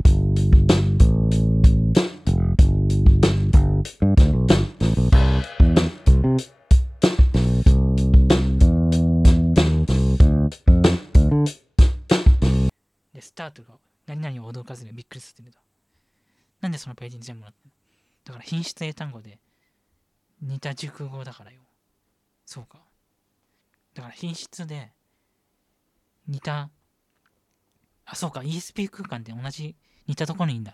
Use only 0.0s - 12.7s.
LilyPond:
<<
  \new Staff \with { instrumentName = "Fingered electric bass" } { \clef bass \time 4/4 \key c \major \tempo 4 = 95 g,,4. a,,4. r8 f,,8 | g,,4. g,,8 r16 g,16 d,16 b,,16 g,,16 r16 a,,16 b,,16 | c,8 r16 e,8 r16 c,16 c16 r4. b,,8 | c,4. e,4. ees,8 c,8 |
d,8 r16 f,8 r16 d,16 d16 r4. c,8 | }
  \new DrumStaff \with { instrumentName = "Drums" } \drummode { \time 4/4 <hh bd>8 hh16 bd16 <hh sn>8 <hh bd>8 hh8 <hh bd>8 <hh sn>8 hh8 | <hh bd>8 hh16 bd16 <hh sn>8 <hh bd>8 hh8 <hh bd sn>8 <hh sn>8 <hho sn>8 | <cymc bd>8 hh16 bd16 <hh sn>8 <hh bd>8 hh8 <hh bd>8 <hh sn>16 bd16 <hho sn>8 | <hh bd>8 hh16 bd16 <hh sn>8 <hh bd>8 hh8 <hh bd sn>8 <hh sn>8 <hho sn>8 |
<hh bd>8 hh16 bd16 <hh sn>8 <hh bd>8 hh8 <hh bd sn>8 <hh sn>16 bd16 <hho sn>8 | }
>>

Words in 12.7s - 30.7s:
で、スタートが何々を驚かせる、びっくりさせるだ。なんでそのページに全部なってんの？だから品質英単語で似た熟語だからよ。そうか。だから品質で似た、あ、そうか、ESP 空間って同じ似たところにいいんだ。